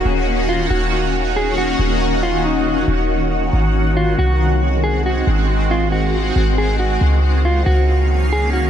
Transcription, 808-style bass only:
X:1
M:4/4
L:1/8
Q:1/4=138
K:Ebdor
V:1 name="808-style bass" clef=bass
E,,,3 E,,,4- E,,, | E,,,4- E,,, E,,,3 | A,,,3 C,,4- C,, | A,,,4- A,,, A,,,3 |
D,,3 D,,4- D,, |]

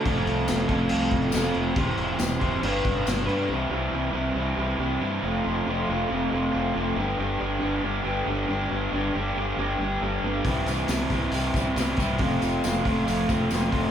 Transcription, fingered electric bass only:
X:1
M:4/4
L:1/8
Q:1/4=138
K:C
V:1 name="Fingered electric bass" clef=bass
F,,, C,, F,,, F,,, C,, F,,, F,,, F,,, | E,,, E,,, E,,, E,,, G,,, G,,, G,,, G,, | C,, C,, C,, C,, C,, C,, C,, G,, | F,,, F,,, F,,, F,,, F,,, F,,, F,,, F,,, |
G,,, G,,, G,,, G,,, G,,, G,,, G,,, G,,, | G,,, G,,, G,,, G,,, G,,, G,,, G,,, G,,, | C,, C,, C,, C,, C,, C,, C,, C,, | F,,, F,,, F,,, F,,, F,,, F,,, F,,, F,,, |]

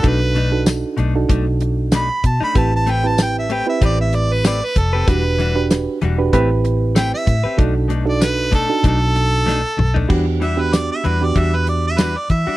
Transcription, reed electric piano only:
X:1
M:4/4
L:1/16
Q:"Swing 16ths" 1/4=96
K:Em
V:1 name="Reed electric piano"
[D^DFA]2 z [=D^DFA]3 z [=D^DFA]6 z3 | [CEGB]2 z [CEGB]3 z [CEGB]6 z3 | [DFGB]2 z [DFGB]3 z [DFGB] [CEGB]6 z2 | [D^DFA]2 z [=D^DFA]3 z [=D^DFA]6 z3 |
[B,DFG]2 z [B,DFG]3 z [B,DFG]6 z3 |]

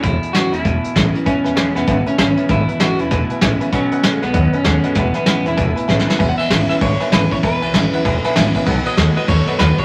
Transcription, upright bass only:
X:1
M:4/4
L:1/8
Q:"Swing" 1/4=194
K:E
V:1 name="Upright bass" clef=bass
E,,, z G,,, E,,, E,,, z A,,, z | E,,, E,,, E,,, E,,, G,,, z G,,, z | G,,, z G,,, E,,, E,,, z A,,, z | B,,, B,,, B,,, B,,, D,, z D,, z |
E,,, z G,,, E,,, E,,, z A,,, z | E,,, z G,,, z G,,, z G,,, z | E,,, B,,, G,,, z E,,, z G,,, z | B,,, z D,, z D,, z D,, z |]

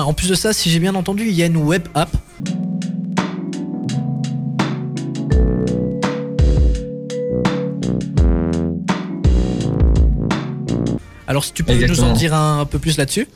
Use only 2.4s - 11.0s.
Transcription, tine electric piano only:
X:1
M:4/4
L:1/16
Q:"Swing 16ths" 1/4=84
K:Bdor
V:1 name="Tine electric piano"
z4 [DF] [CE] [B,D] [G,B,]2 z3 F2 [CE] [A,C]- | [A,C] z12 z3 | z4 [DF] [CE] [B,D] [G,B,]2 z3 F2 [CE] [A,C] |]
V:2 name="Tine electric piano" clef=bass
[E,F,G,B,]8 [=C,^C,E,A,B,]8 | [D,F,A,C]12 [D,F,A,C]4 | [E,F,G,B,]8 [=C,^C,E,A,B,]8 |]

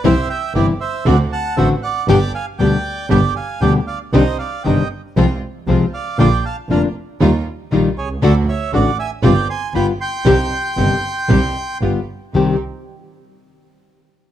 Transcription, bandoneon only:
X:1
M:4/4
L:1/8
Q:1/4=118
K:Cm
V:1 name="Bandoneon"
[c=e] [eg] [Gd] [ce] [d^f] [f=a] [ce] [df] | [dg] [fa] [dg]2 [dg] [fa] [dg] [df] | [ce] [df] [eg] z4 [df] | [dg] [f=a] [fb] z4 [_A_d] |
[=Ad] [_d=e] [=d^f] [e_a] [dg] [ac'] [g=b] [gc']- | [gc']6 z2 | z8 |]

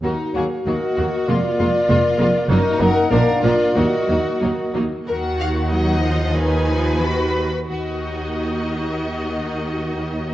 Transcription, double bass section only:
X:1
M:2/4
L:1/8
Q:1/4=93
K:Ebm
V:1 name="Double bass section" clef=bass
E,, E,, E,, E,, | F,,, F,,, F,,, F,,, | G,,, G,,, B,,, B,,, | E,, E,, E,, E,, |
E,,4- | E,,3 z | E,,4- | E,,4 |]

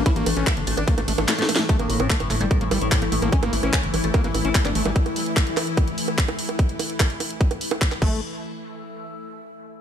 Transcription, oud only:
X:1
M:4/4
L:1/16
Q:1/4=147
K:none
V:1 name="Oud" clef=bass
E A, A, A, E A, A, D A, A, z A, A, A, A, A, | A, A,, A,, A,, A, A,, A,, G, A,, A,, z A,, A,, A, A,, A,, | ^C E, E, E, C E, E, A, E, E, z E, E, D E, E, | z16 |
z16 | z16 |]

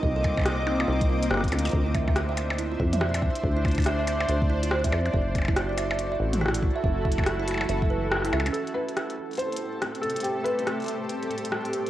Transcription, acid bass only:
X:1
M:4/4
L:1/8
Q:"Swing 16ths" 1/4=141
K:Ador
V:1 name="Acid bass" clef=bass
C,,4 C,,2 G,,, D,, | D,,4- D,, =F,,2 z | D,,4 D,,3 =F,, | F,,,4- F,,, A,,,2 z |
F,,,4 F,,,3 ^C,, | z8 | z8 |]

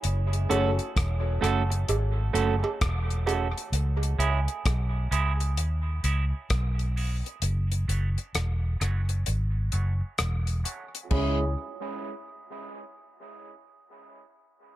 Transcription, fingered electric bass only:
X:1
M:4/4
L:1/16
Q:"Swing 16ths" 1/4=65
K:C#m
V:1 name="Fingered electric bass" clef=bass
F,,,2 F,,, z E,,,2 F,,,2 G,,,2 F,,, z E,,,3 z | C,,2 C,, z B,,,2 C,,2 D,,2 C,, z B,,,3 z | F,,,2 F,,, z E,,,2 F,,,2 G,,,2 F,,, z E,,,2 z2 | C,,2 z12 z2 |]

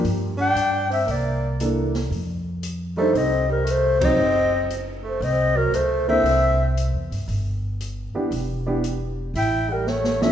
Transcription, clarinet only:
X:1
M:4/4
L:1/8
Q:"Swing" 1/4=116
K:Cmix
V:1 name="Clarinet"
z g2 e d2 z2 | z3 c _e B c e- | _e2 z c ^d B c =e- | e2 z6 |
z4 g B _d e |]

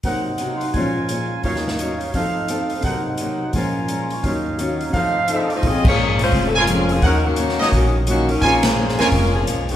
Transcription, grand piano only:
X:1
M:4/4
L:1/16
Q:"Swing" 1/4=172
K:Bbm
V:1 name="Grand piano"
z4 (3g2 f2 e2- e z3 d2 f2- | f z3 e2 f3 z3 (3=a2 f2 e2- | e z12 z3 | z4 e f g b z4 e f =a c' |
z16 | z16 | z16 |]
V:2 name="Grand piano"
[C,G,B,Ec]8 [B,,F,A,Dc]8 | [E,,E,G,Fd]8 [F,,F,=A,Ec]8 | [C,G,B,Ec]8 [B,,F,A,Dc]8 | [E,,E,G,Fd]8 [F,,F,=A,E]8 |
z12 [F,B,CDA]4 | z12 [G,B,DEF]4 | [A,B,CDF]2 z4 [A,B,CDF]2 z8 |]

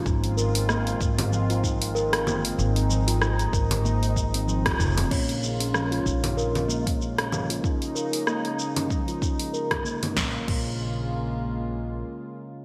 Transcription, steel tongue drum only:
X:1
M:4/4
L:1/16
Q:"Swing 16ths" 1/4=95
K:Bbm
V:1 name="Steel tongue drum"
E z B z B, z2 C F, F E z B z B, z | z C F, F E z B z B, z2 C F, F E z | B, z2 D F, F E z B z B, z2 D F, F | E z B z B, z2 D F, F E z B z B, z |
B, z B, z12 z |]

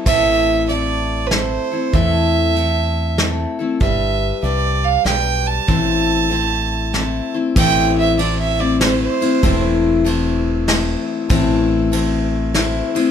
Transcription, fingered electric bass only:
X:1
M:3/4
L:1/8
Q:"Swing" 1/4=96
K:Am
V:1 name="Fingered electric bass" clef=bass
A,,,6 | E,,6 | G,,,2 C,,2 B,,,2 | A,,,6 |
A,,,6 | E,,,6 | A,,,6 |]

